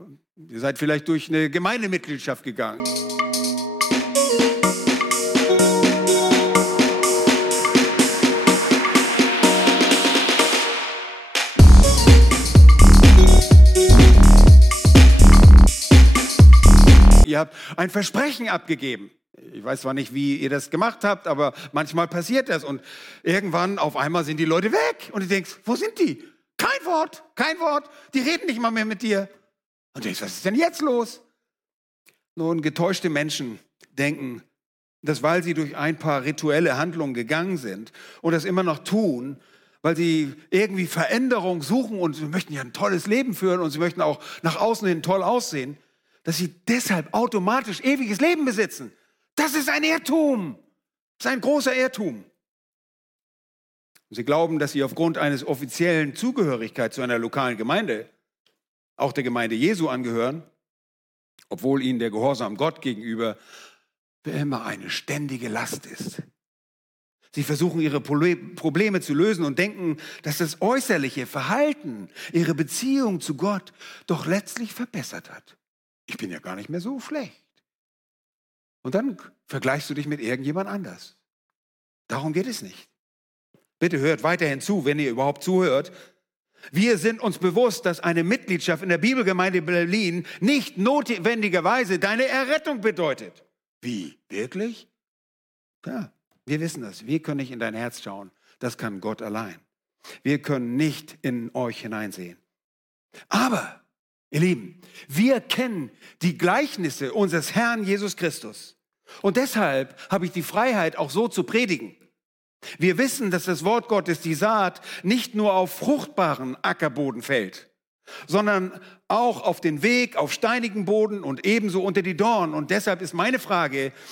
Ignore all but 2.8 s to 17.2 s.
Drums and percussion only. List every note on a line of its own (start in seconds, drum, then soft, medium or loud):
2.85 tambourine medium
2.96 tambourine medium
3.09 tambourine soft
3.19 high woodblock medium
3.33 tambourine medium
3.44 tambourine medium
3.57 tambourine soft
3.81 tambourine medium
3.81 high woodblock medium
3.91 snare soft
4.15 open hi-hat loud
4.39 snare soft
4.63 open hi-hat medium
4.63 high woodblock medium
4.87 snare soft
5.01 high woodblock medium
5.11 open hi-hat loud
5.11 high woodblock medium
5.35 snare medium
5.59 open hi-hat loud
5.83 snare medium
6.07 open hi-hat loud
6.31 snare medium
6.55 open hi-hat loud
6.55 high woodblock medium
6.79 snare medium
7.03 open hi-hat loud
7.03 high woodblock medium
7.27 snare medium
7.51 open hi-hat loud
7.65 high woodblock medium
7.75 snare medium
7.99 snare medium
7.99 open hi-hat loud
8.23 snare medium
8.47 snare medium
8.47 open hi-hat loud
8.47 high woodblock medium
8.71 snare medium
8.85 high woodblock medium
8.95 snare medium
8.95 open hi-hat loud
8.95 high woodblock medium
9.19 snare medium
9.43 snare medium
9.43 open hi-hat loud
9.67 snare medium
9.81 snare medium
9.91 snare medium
9.91 open hi-hat loud
10.05 snare medium
10.15 snare medium
10.29 snare medium
10.39 snare loud
10.39 open hi-hat loud
10.39 high woodblock medium
10.53 snare medium
11.35 snare medium
11.59 kick loud
11.59 crash loud
11.59 tambourine medium
11.73 tambourine soft
11.83 open hi-hat loud
11.97 tambourine medium
12.07 kick loud
12.07 snare loud
12.07 tambourine medium
12.21 tambourine soft
12.31 snare soft
12.31 open hi-hat loud
12.31 high woodblock medium
12.45 tambourine medium
12.55 kick loud
12.55 tambourine medium
12.69 tambourine soft
12.69 high woodblock medium
12.79 open hi-hat loud
12.79 high woodblock medium
12.93 tambourine medium
13.03 kick loud
13.03 snare loud
13.03 tambourine medium
13.17 tambourine soft
13.27 open hi-hat loud
13.41 tambourine medium
13.51 kick loud
13.51 tambourine medium
13.65 tambourine soft
13.75 open hi-hat loud
13.89 tambourine medium
13.99 kick loud
13.99 snare loud
13.99 tambourine medium
14.13 tambourine soft
14.23 open hi-hat loud
14.37 tambourine medium
14.47 kick loud
14.47 tambourine medium
14.61 tambourine soft
14.71 open hi-hat loud
14.71 high woodblock medium
14.85 kick medium
14.85 tambourine medium
14.95 kick loud
14.95 snare loud
14.95 tambourine medium
15.09 tambourine soft
15.19 open hi-hat loud
15.33 tambourine medium
15.33 high woodblock medium
15.43 kick loud
15.43 tambourine medium
15.58 tambourine soft
15.67 open hi-hat loud
15.81 tambourine medium
15.91 kick loud
15.91 snare loud
16.06 tambourine soft
16.15 snare soft
16.15 open hi-hat loud
16.15 high woodblock medium
16.29 tambourine medium
16.39 kick loud
16.39 tambourine medium
16.53 tambourine soft
16.53 high woodblock medium
16.63 open hi-hat loud
16.63 high woodblock medium
16.77 tambourine medium
16.87 kick loud
16.87 snare loud
16.87 tambourine medium
17.01 tambourine soft
17.11 open hi-hat loud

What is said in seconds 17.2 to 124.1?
Ihr habt ein Versprechen abgegeben. Ich weiß zwar nicht, wie ihr das gemacht habt, aber manchmal passiert das. Und irgendwann auf einmal sind die Leute weg. Und du denkst, wo sind die? Kein Wort, kein Wort. Die reden nicht mal mehr mit dir. Und du denkst, was ist denn jetzt los? Nun, getäuschte Menschen denken, dass weil sie durch ein paar rituelle Handlungen gegangen sind und das immer noch tun, weil sie irgendwie Veränderung suchen und sie möchten ja ein tolles Leben führen und sie möchten auch nach außen hin toll aussehen, dass sie deshalb automatisch ewiges Leben besitzen. Das ist ein Irrtum. Das ist ein großer Irrtum. Sie glauben, dass sie aufgrund eines offiziellen Zugehörigkeit zu einer lokalen Gemeinde, auch der Gemeinde Jesu angehören, obwohl ihnen der Gehorsam Gott gegenüber immer eine ständige Last ist. Sie versuchen ihre Probleme zu lösen und denken, dass das äußerliche Verhalten ihre Beziehung zu Gott doch letztlich verbessert hat. Ich bin ja gar nicht mehr so schlecht. Und dann vergleichst du dich mit irgendjemand anders. Darum geht es nicht. Bitte hört weiterhin zu, wenn ihr überhaupt zuhört. Wir sind uns bewusst, dass eine Mitgliedschaft in der Bibelgemeinde Berlin nicht notwendigerweise deine Errettung bedeutet. Wie? Wirklich? Ja, wir wissen das. Wir können nicht in dein Herz schauen. Das kann Gott allein. Wir können nicht in euch hineinsehen. Aber, ihr Lieben, wir kennen die Gleichnisse unseres Herrn Jesus Christus. Und deshalb habe ich die Freiheit, auch so zu predigen. Wir wissen, dass das Wort Gottes, die Saat, nicht nur auf fruchtbaren Ackerboden fällt, sondern auch auf den Weg, auf steinigen Boden und ebenso unter die Dornen. Und deshalb ist meine Frage,